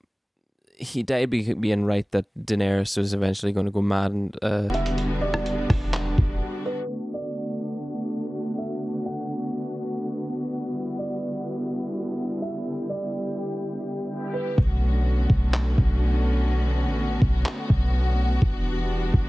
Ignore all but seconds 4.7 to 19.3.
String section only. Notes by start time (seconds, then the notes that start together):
Already playing: D3 G3 B3 E4 F#4
4.98 D4
6.90 D3 A3 B3 D4 F#4
10.74 D3 G3 E4
12.66 G4
14.58 D3 A3 B3 C#4 F#4
18.42 E3 G3 D4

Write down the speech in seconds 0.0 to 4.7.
he died be- being right that Daenerys was eventually going to go mad and uh,